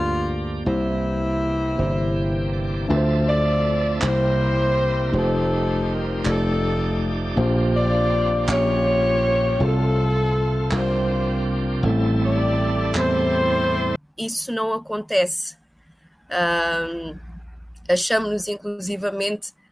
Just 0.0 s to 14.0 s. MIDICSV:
0, 0, Header, 1, 7, 480
1, 0, Start_track
1, 0, Key_signature, -1, "major"
1, 0, Tempo, 744417
1, 428, Time_signature, 6, 3, 24, 8
1, 9002, End_track
2, 0, Start_track
2, 0, Title_t, "Saxophone section"
2, 0, Program_c, 0, 65
2, 2118, Note_on_c, 0, 65, 74
2, 2120, Note_on_c, 0, 69, 77
2, 2121, Note_on_c, 0, 74, 114
2, 2570, Note_off_c, 0, 65, 0
2, 2570, Note_off_c, 0, 69, 0
2, 2571, Note_off_c, 0, 74, 0
2, 2605, Note_on_c, 0, 67, 77
2, 2606, Note_on_c, 0, 64, 87
2, 2611, Note_on_c, 0, 72, 110
2, 3293, Note_off_c, 0, 64, 0
2, 3293, Note_off_c, 0, 67, 0
2, 3296, Note_off_c, 0, 72, 0
2, 3329, Note_on_c, 0, 60, 64
2, 3331, Note_on_c, 0, 63, 72
2, 3337, Note_on_c, 0, 69, 85
2, 3804, Note_off_c, 0, 69, 0
2, 3814, Note_on_c, 0, 70, 93
2, 4015, Note_off_c, 0, 60, 0
2, 4015, Note_off_c, 0, 63, 0
2, 4043, Note_off_c, 0, 70, 0
2, 4054, Note_on_c, 0, 60, 60
2, 4057, Note_on_c, 0, 63, 64
2, 4060, Note_on_c, 0, 69, 93
2, 4586, Note_off_c, 0, 69, 0
2, 4737, Note_off_c, 0, 60, 0
2, 4738, Note_off_c, 0, 63, 0
2, 5006, Note_on_c, 0, 67, 84
2, 5009, Note_on_c, 0, 74, 108
2, 5012, Note_on_c, 0, 65, 80
2, 5453, Note_off_c, 0, 67, 0
2, 5454, Note_off_c, 0, 74, 0
2, 5455, Note_off_c, 0, 65, 0
2, 5494, Note_on_c, 0, 67, 87
2, 5496, Note_on_c, 0, 65, 88
2, 5500, Note_on_c, 0, 73, 115
2, 6176, Note_off_c, 0, 67, 0
2, 6177, Note_off_c, 0, 65, 0
2, 6202, Note_on_c, 0, 60, 68
2, 6203, Note_on_c, 0, 65, 65
2, 6205, Note_off_c, 0, 73, 0
2, 6210, Note_on_c, 0, 69, 100
2, 6890, Note_off_c, 0, 60, 0
2, 6891, Note_off_c, 0, 65, 0
2, 6920, Note_off_c, 0, 69, 0
2, 6931, Note_on_c, 0, 65, 65
2, 6933, Note_on_c, 0, 67, 64
2, 6939, Note_on_c, 0, 72, 83
2, 7465, Note_off_c, 0, 72, 0
2, 7615, Note_off_c, 0, 65, 0
2, 7615, Note_off_c, 0, 67, 0
2, 7892, Note_on_c, 0, 67, 75
2, 7900, Note_on_c, 0, 74, 103
2, 8340, Note_off_c, 0, 74, 0
2, 8360, Note_off_c, 0, 67, 0
2, 8367, Note_on_c, 0, 64, 83
2, 8368, Note_on_c, 0, 67, 80
2, 8376, Note_on_c, 0, 72, 117
2, 9002, Note_off_c, 0, 64, 0
2, 9002, Note_off_c, 0, 67, 0
2, 9002, Note_off_c, 0, 72, 0
2, 9002, End_track
3, 0, Start_track
3, 0, Title_t, "Tenor saxophone"
3, 0, Program_c, 1, 66
3, 0, Note_on_c, 1, 65, 88
3, 266, Note_off_c, 1, 65, 0
3, 438, Note_on_c, 1, 64, 77
3, 1610, Note_off_c, 1, 64, 0
3, 9002, End_track
4, 0, Start_track
4, 0, Title_t, "Tine electric piano"
4, 0, Program_c, 2, 4
4, 0, Control_c, 2, 64, 127
4, 0, Note_on_c, 2, 43, 53
4, 0, Note_on_c, 2, 58, 58
4, 0, Note_on_c, 2, 65, 50
4, 0, Note_on_c, 2, 67, 52
4, 0, Note_on_c, 2, 74, 57
4, 340, Note_off_c, 2, 58, 0
4, 343, Note_off_c, 2, 65, 0
4, 346, Note_off_c, 2, 67, 0
4, 348, Note_off_c, 2, 74, 0
4, 414, Note_on_c, 2, 58, 63
4, 421, Note_on_c, 2, 64, 57
4, 423, Note_on_c, 2, 48, 53
4, 427, Note_on_c, 2, 67, 61
4, 429, Note_on_c, 2, 72, 69
4, 437, Control_c, 2, 64, 0
4, 443, Note_off_c, 2, 43, 0
4, 564, Control_c, 2, 64, 127
4, 1059, Note_off_c, 2, 58, 0
4, 1062, Note_off_c, 2, 64, 0
4, 1065, Note_off_c, 2, 67, 0
4, 1066, Note_off_c, 2, 72, 0
4, 1122, Note_off_c, 2, 48, 0
4, 1135, Note_on_c, 2, 58, 60
4, 1142, Note_on_c, 2, 62, 46
4, 1144, Note_on_c, 2, 67, 53
4, 1149, Note_on_c, 2, 72, 66
4, 1183, Note_on_c, 2, 64, 53
4, 1187, Note_off_c, 2, 62, 0
4, 1780, Note_off_c, 2, 58, 0
4, 1784, Note_off_c, 2, 67, 0
4, 1787, Note_off_c, 2, 72, 0
4, 1804, Note_off_c, 2, 64, 0
4, 1858, Note_on_c, 2, 57, 88
4, 1858, Note_on_c, 2, 62, 85
4, 1862, Note_on_c, 2, 50, 73
4, 1864, Note_on_c, 2, 76, 79
4, 1869, Note_on_c, 2, 65, 84
4, 1872, Note_on_c, 2, 71, 79
4, 1881, Control_c, 2, 64, 0
4, 1910, Note_on_c, 2, 72, 105
4, 1913, Note_off_c, 2, 71, 0
4, 1991, Control_c, 2, 64, 127
4, 2502, Note_off_c, 2, 57, 0
4, 2502, Note_off_c, 2, 62, 0
4, 2504, Note_off_c, 2, 76, 0
4, 2507, Note_off_c, 2, 65, 0
4, 2528, Note_off_c, 2, 72, 0
4, 2562, Note_off_c, 2, 50, 0
4, 2580, Note_on_c, 2, 58, 70
4, 2584, Note_on_c, 2, 60, 56
4, 2585, Note_on_c, 2, 63, 45
4, 2588, Note_on_c, 2, 48, 59
4, 2592, Note_on_c, 2, 67, 62
4, 2593, Note_on_c, 2, 72, 68
4, 2601, Control_c, 2, 64, 0
4, 2629, Note_on_c, 2, 64, 59
4, 2630, Note_off_c, 2, 63, 0
4, 2701, Control_c, 2, 64, 127
4, 3223, Note_off_c, 2, 58, 0
4, 3225, Note_off_c, 2, 60, 0
4, 3228, Note_off_c, 2, 67, 0
4, 3229, Note_off_c, 2, 72, 0
4, 3247, Note_off_c, 2, 64, 0
4, 3284, Note_off_c, 2, 48, 0
4, 3302, Note_on_c, 2, 57, 79
4, 3305, Note_on_c, 2, 63, 76
4, 3308, Note_on_c, 2, 65, 72
4, 3312, Note_on_c, 2, 67, 72
4, 3317, Note_on_c, 2, 72, 78
4, 3321, Control_c, 2, 64, 0
4, 3417, Control_c, 2, 64, 127
4, 3943, Note_off_c, 2, 57, 0
4, 3945, Note_off_c, 2, 63, 0
4, 3946, Note_off_c, 2, 65, 0
4, 3948, Note_off_c, 2, 67, 0
4, 3951, Note_off_c, 2, 72, 0
4, 4021, Note_on_c, 2, 57, 69
4, 4025, Note_on_c, 2, 63, 60
4, 4031, Note_on_c, 2, 65, 64
4, 4032, Note_on_c, 2, 67, 60
4, 4034, Note_on_c, 2, 74, 73
4, 4041, Control_c, 2, 64, 0
4, 4171, Control_c, 2, 64, 127
4, 4663, Note_off_c, 2, 57, 0
4, 4664, Note_off_c, 2, 63, 0
4, 4667, Note_off_c, 2, 65, 0
4, 4668, Note_off_c, 2, 67, 0
4, 4669, Note_off_c, 2, 74, 0
4, 4745, Note_on_c, 2, 58, 102
4, 4748, Note_on_c, 2, 62, 84
4, 4750, Note_on_c, 2, 46, 75
4, 4752, Note_on_c, 2, 65, 81
4, 4756, Note_on_c, 2, 67, 90
4, 4756, Note_on_c, 2, 72, 106
4, 4759, Control_c, 2, 64, 0
4, 4870, Control_c, 2, 64, 127
4, 5384, Note_off_c, 2, 58, 0
4, 5385, Note_off_c, 2, 62, 0
4, 5388, Note_off_c, 2, 65, 0
4, 5390, Note_off_c, 2, 67, 0
4, 5390, Note_off_c, 2, 72, 0
4, 5445, Note_off_c, 2, 46, 0
4, 5473, Note_on_c, 2, 58, 64
4, 5475, Note_on_c, 2, 61, 63
4, 5478, Note_on_c, 2, 65, 58
4, 5479, Note_on_c, 2, 46, 61
4, 5480, Control_c, 2, 64, 0
4, 5484, Note_on_c, 2, 67, 57
4, 5487, Note_on_c, 2, 73, 74
4, 5603, Control_c, 2, 64, 127
4, 6108, Note_off_c, 2, 58, 0
4, 6109, Note_off_c, 2, 61, 0
4, 6111, Note_off_c, 2, 65, 0
4, 6114, Note_off_c, 2, 67, 0
4, 6115, Note_off_c, 2, 73, 0
4, 6169, Note_off_c, 2, 46, 0
4, 6185, Note_on_c, 2, 60, 80
4, 6191, Note_on_c, 2, 48, 63
4, 6192, Note_on_c, 2, 65, 72
4, 6198, Note_on_c, 2, 68, 67
4, 6199, Control_c, 2, 64, 0
4, 6235, Note_off_c, 2, 68, 0
4, 6242, Note_on_c, 2, 69, 84
4, 6323, Control_c, 2, 64, 127
4, 6824, Note_off_c, 2, 60, 0
4, 6827, Note_off_c, 2, 65, 0
4, 6852, Note_off_c, 2, 69, 0
4, 6885, Note_off_c, 2, 48, 0
4, 6904, Note_on_c, 2, 55, 59
4, 6912, Note_on_c, 2, 60, 57
4, 6914, Note_on_c, 2, 48, 59
4, 6914, Note_on_c, 2, 62, 57
4, 6918, Note_on_c, 2, 65, 62
4, 6919, Control_c, 2, 64, 0
4, 6919, Note_on_c, 2, 70, 71
4, 7039, Control_c, 2, 64, 127
4, 7543, Note_off_c, 2, 55, 0
4, 7547, Note_off_c, 2, 60, 0
4, 7548, Note_off_c, 2, 62, 0
4, 7550, Note_off_c, 2, 65, 0
4, 7551, Note_off_c, 2, 70, 0
4, 7606, Note_off_c, 2, 48, 0
4, 7630, Note_on_c, 2, 55, 83
4, 7636, Note_on_c, 2, 57, 75
4, 7637, Note_on_c, 2, 45, 68
4, 7639, Control_c, 2, 64, 0
4, 7640, Note_on_c, 2, 60, 81
4, 7643, Note_on_c, 2, 64, 83
4, 7645, Note_on_c, 2, 69, 99
4, 7732, Control_c, 2, 64, 127
4, 8266, Note_off_c, 2, 55, 0
4, 8269, Note_off_c, 2, 57, 0
4, 8271, Note_off_c, 2, 60, 0
4, 8273, Note_off_c, 2, 64, 0
4, 8274, Note_off_c, 2, 69, 0
4, 8328, Note_off_c, 2, 45, 0
4, 8351, Note_on_c, 2, 55, 66
4, 8352, Note_on_c, 2, 57, 55
4, 8355, Note_on_c, 2, 60, 60
4, 8362, Note_on_c, 2, 64, 60
4, 8363, Note_on_c, 2, 72, 68
4, 8987, Note_off_c, 2, 55, 0
4, 8988, Note_off_c, 2, 57, 0
4, 8989, Note_off_c, 2, 60, 0
4, 8993, Note_off_c, 2, 64, 0
4, 8993, Note_off_c, 2, 72, 0
4, 9002, End_track
5, 0, Start_track
5, 0, Title_t, "Tonewheel organ"
5, 0, Program_c, 3, 16
5, 0, Note_on_c, 3, 53, 53
5, 0, Note_on_c, 3, 58, 52
5, 0, Note_on_c, 3, 62, 48
5, 0, Note_on_c, 3, 67, 60
5, 407, Note_off_c, 3, 53, 0
5, 408, Note_off_c, 3, 58, 0
5, 408, Note_off_c, 3, 67, 0
5, 410, Note_off_c, 3, 62, 0
5, 429, Note_on_c, 3, 58, 50
5, 430, Note_on_c, 3, 51, 41
5, 432, Note_on_c, 3, 60, 54
5, 434, Note_on_c, 3, 67, 59
5, 471, Note_off_c, 3, 51, 0
5, 476, Note_on_c, 3, 52, 50
5, 1393, Note_on_c, 3, 79, 61
5, 1615, Note_off_c, 3, 79, 0
5, 1633, Note_on_c, 3, 74, 54
5, 1846, Note_off_c, 3, 58, 0
5, 1847, Note_off_c, 3, 60, 0
5, 1848, Note_off_c, 3, 67, 0
5, 1855, Note_off_c, 3, 74, 0
5, 1867, Note_on_c, 3, 69, 83
5, 1868, Note_on_c, 3, 62, 66
5, 1869, Note_off_c, 3, 52, 0
5, 1870, Note_on_c, 3, 60, 67
5, 1872, Note_on_c, 3, 53, 74
5, 1874, Note_on_c, 3, 76, 67
5, 2590, Note_off_c, 3, 62, 0
5, 2590, Note_off_c, 3, 69, 0
5, 2591, Note_off_c, 3, 60, 0
5, 2593, Note_off_c, 3, 53, 0
5, 2593, Note_off_c, 3, 76, 0
5, 2600, Note_on_c, 3, 58, 58
5, 2600, Note_on_c, 3, 70, 68
5, 2601, Note_on_c, 3, 64, 55
5, 2602, Note_on_c, 3, 55, 61
5, 2602, Note_on_c, 3, 60, 54
5, 3314, Note_off_c, 3, 60, 0
5, 3316, Note_off_c, 3, 58, 0
5, 3316, Note_off_c, 3, 70, 0
5, 3317, Note_off_c, 3, 55, 0
5, 3317, Note_off_c, 3, 64, 0
5, 3321, Note_on_c, 3, 67, 74
5, 3322, Note_on_c, 3, 60, 61
5, 3323, Note_on_c, 3, 53, 61
5, 3323, Note_on_c, 3, 63, 58
5, 3327, Note_on_c, 3, 55, 62
5, 4026, Note_off_c, 3, 63, 0
5, 4028, Note_off_c, 3, 53, 0
5, 4031, Note_off_c, 3, 67, 0
5, 4034, Note_on_c, 3, 63, 60
5, 4034, Note_on_c, 3, 74, 63
5, 4036, Note_on_c, 3, 53, 70
5, 4037, Note_off_c, 3, 60, 0
5, 4038, Note_on_c, 3, 57, 58
5, 4038, Note_on_c, 3, 67, 73
5, 4039, Note_off_c, 3, 55, 0
5, 4740, Note_off_c, 3, 67, 0
5, 4743, Note_off_c, 3, 53, 0
5, 4747, Note_on_c, 3, 67, 91
5, 4748, Note_on_c, 3, 58, 74
5, 4748, Note_on_c, 3, 62, 73
5, 4751, Note_on_c, 3, 53, 80
5, 4751, Note_on_c, 3, 60, 68
5, 4753, Note_off_c, 3, 63, 0
5, 4753, Note_off_c, 3, 74, 0
5, 4755, Note_off_c, 3, 57, 0
5, 5462, Note_off_c, 3, 58, 0
5, 5462, Note_off_c, 3, 67, 0
5, 5467, Note_off_c, 3, 53, 0
5, 5469, Note_off_c, 3, 62, 0
5, 5469, Note_on_c, 3, 55, 57
5, 5470, Note_on_c, 3, 58, 64
5, 5470, Note_on_c, 3, 61, 55
5, 5470, Note_on_c, 3, 67, 71
5, 5471, Note_off_c, 3, 60, 0
5, 5474, Note_on_c, 3, 53, 69
5, 6189, Note_off_c, 3, 55, 0
5, 6190, Note_off_c, 3, 58, 0
5, 6190, Note_off_c, 3, 61, 0
5, 6190, Note_off_c, 3, 67, 0
5, 6192, Note_off_c, 3, 53, 0
5, 6193, Note_on_c, 3, 65, 67
5, 6194, Note_on_c, 3, 57, 61
5, 6198, Note_on_c, 3, 60, 58
5, 6904, Note_off_c, 3, 60, 0
5, 6908, Note_on_c, 3, 58, 59
5, 6909, Note_on_c, 3, 67, 67
5, 6910, Note_on_c, 3, 53, 63
5, 6911, Note_on_c, 3, 60, 55
5, 6912, Note_off_c, 3, 57, 0
5, 6912, Note_off_c, 3, 65, 0
5, 6912, Note_on_c, 3, 62, 54
5, 7619, Note_off_c, 3, 60, 0
5, 7625, Note_on_c, 3, 57, 65
5, 7627, Note_on_c, 3, 60, 72
5, 7627, Note_on_c, 3, 64, 66
5, 7629, Note_off_c, 3, 58, 0
5, 7629, Note_off_c, 3, 67, 0
5, 7630, Note_off_c, 3, 53, 0
5, 7630, Note_on_c, 3, 68, 68
5, 7631, Note_off_c, 3, 62, 0
5, 7633, Note_on_c, 3, 55, 69
5, 7669, Note_on_c, 3, 69, 86
5, 7671, Note_off_c, 3, 68, 0
5, 9002, Note_off_c, 3, 55, 0
5, 9002, Note_off_c, 3, 57, 0
5, 9002, Note_off_c, 3, 60, 0
5, 9002, Note_off_c, 3, 64, 0
5, 9002, Note_off_c, 3, 69, 0
5, 9002, End_track
6, 0, Start_track
6, 0, Title_t, "Slap bass"
6, 0, Program_c, 4, 36
6, 0, Note_on_c, 4, 38, 78
6, 400, Note_off_c, 4, 38, 0
6, 426, Note_on_c, 4, 36, 90
6, 1123, Note_off_c, 4, 36, 0
6, 1151, Note_on_c, 4, 31, 72
6, 1846, Note_off_c, 4, 31, 0
6, 1871, Note_on_c, 4, 38, 94
6, 2566, Note_off_c, 4, 38, 0
6, 2594, Note_on_c, 4, 36, 90
6, 3287, Note_off_c, 4, 36, 0
6, 3311, Note_on_c, 4, 29, 97
6, 4005, Note_off_c, 4, 29, 0
6, 4034, Note_on_c, 4, 29, 96
6, 4727, Note_off_c, 4, 29, 0
6, 4752, Note_on_c, 4, 34, 99
6, 5445, Note_off_c, 4, 34, 0
6, 5469, Note_on_c, 4, 34, 96
6, 6164, Note_off_c, 4, 34, 0
6, 6191, Note_on_c, 4, 36, 101
6, 6885, Note_off_c, 4, 36, 0
6, 6909, Note_on_c, 4, 36, 96
6, 7604, Note_off_c, 4, 36, 0
6, 7627, Note_on_c, 4, 33, 97
6, 8323, Note_off_c, 4, 33, 0
6, 8349, Note_on_c, 4, 40, 89
6, 9002, Note_off_c, 4, 40, 0
6, 9002, End_track
7, 0, Start_track
7, 0, Title_t, "Drums"
7, 2589, Note_on_c, 9, 39, 110
7, 2653, Note_off_c, 9, 39, 0
7, 4031, Note_on_c, 9, 39, 104
7, 4095, Note_off_c, 9, 39, 0
7, 5471, Note_on_c, 9, 39, 108
7, 5536, Note_off_c, 9, 39, 0
7, 6906, Note_on_c, 9, 39, 110
7, 6970, Note_off_c, 9, 39, 0
7, 8348, Note_on_c, 9, 39, 97
7, 8413, Note_off_c, 9, 39, 0
7, 9002, End_track
0, 0, End_of_file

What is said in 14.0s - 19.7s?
isso não acontece um, Achamos-nos inclusivamente